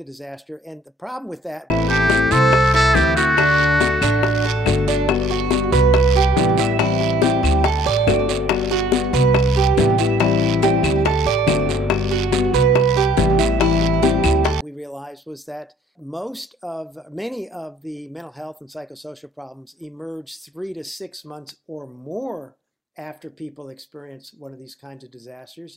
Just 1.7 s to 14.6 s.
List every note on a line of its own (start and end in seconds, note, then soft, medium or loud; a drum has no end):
1.70 2.25 A1 medium
1.70 2.08 E3 medium
1.70 2.09 A3 medium
1.70 2.09 C4 medium
1.70 1.88 E4 medium
1.70 2.10 E4 medium
1.89 2.33 G4 medium
1.89 2.31 A4 medium
1.89 high bongo soft
2.09 2.30 E3 medium
2.09 2.31 A3 medium
2.09 2.31 C4 medium
2.09 2.30 E4 medium
2.09 high bongo medium
2.09 short guiro medium
2.31 2.91 C2 medium
2.31 2.52 A3 soft
2.31 2.52 C4 soft
2.31 2.52 E4 soft
2.31 2.74 A4 loud
2.31 2.73 C5 medium
2.31 high bongo soft
2.31 short guiro medium
2.52 muted nylon-string guitar stroke medium
2.52 high bongo medium
2.52 long guiro medium
2.52 claves medium
2.74 3.16 E4 medium
2.74 2.96 A4 loud
2.74 high bongo soft
2.95 3.96 D2 medium
2.95 3.16 E3 medium
2.95 3.16 A3 medium
2.95 3.16 C4 medium
2.95 3.15 E4 medium
2.95 3.16 G4 medium
2.95 high bongo soft
2.95 low bongo medium
2.95 short guiro medium
3.16 3.37 A3 soft
3.16 3.37 C4 soft
3.16 3.37 E4 soft
3.16 4.62 F#4 medium
3.16 3.38 F#4 medium
3.16 short guiro medium
3.37 3.79 D3 medium
3.37 3.80 A3 medium
3.37 3.80 D4 medium
3.37 3.81 F#4 medium
3.37 high bongo medium
3.37 long guiro medium
3.37 claves medium
3.60 high bongo soft
3.80 4.01 D3 medium
3.80 4.01 A3 medium
3.80 4.02 D4 medium
3.80 4.01 F#4 medium
3.80 4.02 A4 medium
3.80 high bongo soft
3.80 short guiro medium
4.01 4.62 A1 medium
4.01 4.23 A3 soft
4.01 4.44 D4 medium
4.01 4.23 D4 soft
4.01 4.23 F#4 soft
4.01 high bongo soft
4.01 short guiro medium
4.01 claves medium
4.23 muted nylon-string guitar stroke soft
4.23 high bongo medium
4.23 long guiro medium
4.44 4.86 A4 medium
4.44 high bongo soft
4.65 5.67 G1 medium
4.65 4.86 D3 medium
4.65 4.87 A3 medium
4.65 4.87 D4 medium
4.65 4.86 F#4 medium
4.65 high bongo soft
4.65 low bongo medium
4.65 short guiro medium
4.65 claves medium
4.87 5.08 A3 soft
4.87 5.08 D4 medium
4.87 5.08 D4 soft
4.87 5.08 F#4 soft
4.87 short guiro medium
5.09 5.50 G3 medium
5.09 5.51 B3 medium
5.09 5.52 F#4 medium
5.09 high bongo medium
5.09 long guiro medium
5.09 claves medium
5.30 5.72 F#4 medium
5.30 high bongo soft
5.51 5.72 G3 medium
5.51 5.72 B3 medium
5.51 5.72 F#4 medium
5.51 high bongo medium
5.51 short guiro medium
5.72 6.32 C2 loud
5.72 5.94 B3 soft
5.72 5.93 F#4 soft
5.72 6.14 B4 medium
5.72 high bongo soft
5.72 short guiro medium
5.94 muted nylon-string guitar stroke medium
5.94 high bongo medium
5.94 long guiro medium
5.94 claves medium
6.15 6.57 G4 medium
6.15 high bongo soft
6.37 7.37 A1 medium
6.37 6.57 C3 medium
6.37 6.57 E3 medium
6.37 6.57 G3 medium
6.37 6.57 B3 medium
6.37 6.56 E4 medium
6.37 high bongo soft
6.37 low bongo medium
6.37 short guiro medium
6.57 6.78 G3 soft
6.57 6.79 B3 soft
6.57 6.78 E4 medium
6.57 6.79 E5 medium
6.57 short guiro medium
6.79 7.20 E3 medium
6.79 7.21 G3 medium
6.79 7.21 C4 medium
6.79 7.21 E4 medium
6.79 7.22 E4 medium
6.79 high bongo medium
6.79 long guiro medium
6.79 claves medium
7.01 high bongo soft
7.22 7.42 E3 medium
7.22 7.43 G3 medium
7.22 7.43 C4 medium
7.22 7.42 E4 medium
7.22 7.63 G4 medium
7.22 high bongo medium
7.22 short guiro medium
7.43 7.83 D2 medium
7.43 7.64 G3 soft
7.43 7.64 C4 soft
7.43 7.63 E4 soft
7.43 high bongo soft
7.43 short guiro medium
7.43 claves medium
7.64 7.85 A4 medium
7.64 muted nylon-string guitar stroke medium
7.64 high bongo medium
7.64 long guiro medium
7.86 8.06 A1 medium
7.86 8.27 D5 medium
7.86 high bongo soft
8.07 9.07 G1 medium
8.07 8.28 D3 medium
8.07 8.28 A3 medium
8.07 8.28 C4 medium
8.07 8.27 F#4 medium
8.07 high bongo soft
8.07 low bongo medium
8.07 short guiro medium
8.07 claves medium
8.28 8.49 A3 soft
8.28 8.49 C4 soft
8.28 8.49 F#4 soft
8.28 short guiro medium
8.49 8.90 G3 medium
8.49 8.91 B3 medium
8.49 8.92 F#4 medium
8.49 high bongo medium
8.49 long guiro medium
8.49 claves medium
8.71 9.12 F#4 medium
8.71 high bongo soft
8.91 9.12 G3 medium
8.91 9.13 B3 medium
8.91 9.12 F#4 medium
8.91 high bongo medium
8.91 short guiro medium
9.13 9.73 C2 loud
9.13 9.34 B3 soft
9.13 9.34 F#4 soft
9.13 9.55 B4 medium
9.13 high bongo soft
9.13 short guiro medium
9.34 muted nylon-string guitar stroke medium
9.34 high bongo medium
9.34 long guiro medium
9.34 claves medium
9.56 9.98 G4 medium
9.56 high bongo soft
9.77 10.78 A1 medium
9.77 9.98 C3 medium
9.77 9.98 E3 medium
9.77 9.98 G3 medium
9.77 9.99 B3 medium
9.77 9.98 E4 medium
9.77 high bongo soft
9.77 low bongo medium
9.77 short guiro medium
9.98 10.20 G3 soft
9.98 10.20 B3 soft
9.98 10.20 E4 medium
9.98 10.19 E5 medium
9.98 short guiro medium
10.20 10.62 E3 medium
10.20 10.62 G3 medium
10.20 10.62 C4 medium
10.20 10.61 E4 medium
10.20 10.63 E4 medium
10.20 high bongo medium
10.20 long guiro medium
10.20 claves medium
10.42 high bongo soft
10.62 10.83 E3 medium
10.62 10.84 G3 medium
10.62 10.84 C4 medium
10.62 10.83 E4 medium
10.62 11.04 G4 medium
10.62 high bongo medium
10.62 short guiro medium
10.83 11.23 D2 medium
10.83 11.05 G3 soft
10.83 11.05 C4 soft
10.83 11.04 E4 soft
10.83 high bongo soft
10.83 short guiro medium
10.83 claves medium
11.05 11.26 A4 medium
11.05 muted nylon-string guitar stroke soft
11.05 high bongo medium
11.05 long guiro medium
11.26 11.46 A1 medium
11.26 11.68 D5 medium
11.26 high bongo soft
11.47 12.47 G1 medium
11.47 11.67 D3 medium
11.47 11.68 A3 medium
11.47 11.68 C4 medium
11.47 11.67 F#4 medium
11.47 high bongo soft
11.47 low bongo medium
11.47 short guiro medium
11.47 claves medium
11.69 11.89 A3 soft
11.69 11.90 C4 soft
11.69 11.89 F#4 soft
11.69 short guiro medium
11.89 12.30 G3 medium
11.89 12.31 B3 medium
11.89 12.32 F#4 medium
11.89 high bongo medium
11.89 long guiro medium
11.89 claves medium
12.11 12.52 F#4 medium
12.11 high bongo soft
12.31 12.52 G3 medium
12.31 12.53 B3 medium
12.31 12.52 F#4 medium
12.31 high bongo medium
12.31 short guiro medium
12.53 13.13 C2 medium
12.53 12.74 B3 soft
12.53 12.74 F#4 medium
12.53 12.95 B4 medium
12.53 high bongo soft
12.53 short guiro medium
12.75 muted nylon-string guitar stroke medium
12.75 high bongo medium
12.75 long guiro medium
12.75 claves medium
12.96 13.38 G4 medium
12.96 high bongo soft
13.17 14.17 A1 medium
13.17 13.38 C3 medium
13.17 13.38 E3 medium
13.17 13.38 G3 medium
13.17 13.39 B3 medium
13.17 13.37 E4 medium
13.17 high bongo soft
13.17 low bongo medium
13.17 short guiro medium
13.38 13.59 G3 soft
13.38 13.60 B3 soft
13.38 13.59 E4 soft
13.38 13.59 E5 medium
13.38 short guiro medium
13.59 14.01 E3 medium
13.59 14.01 G3 medium
13.59 14.02 C4 medium
13.59 14.01 E4 medium
13.59 14.02 E4 medium
13.59 high bongo medium
13.59 long guiro medium
13.59 claves medium
13.81 high bongo soft
14.02 14.23 E3 medium
14.02 14.23 G3 medium
14.02 14.23 C4 medium
14.02 14.22 E4 medium
14.02 14.43 G4 medium
14.02 high bongo medium
14.02 short guiro medium
14.23 14.61 D2 medium
14.23 14.45 G3 soft
14.23 14.44 C4 soft
14.23 14.44 E4 soft
14.23 high bongo soft
14.23 short guiro medium
14.23 claves medium
14.44 14.61 A4 medium
14.44 muted nylon-string guitar stroke medium
14.44 high bongo medium
14.44 long guiro medium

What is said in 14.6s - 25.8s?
we realized was that most of many of the mental health and psychosocial problems emerge three to six months or more after people experience one of these kinds of disasters.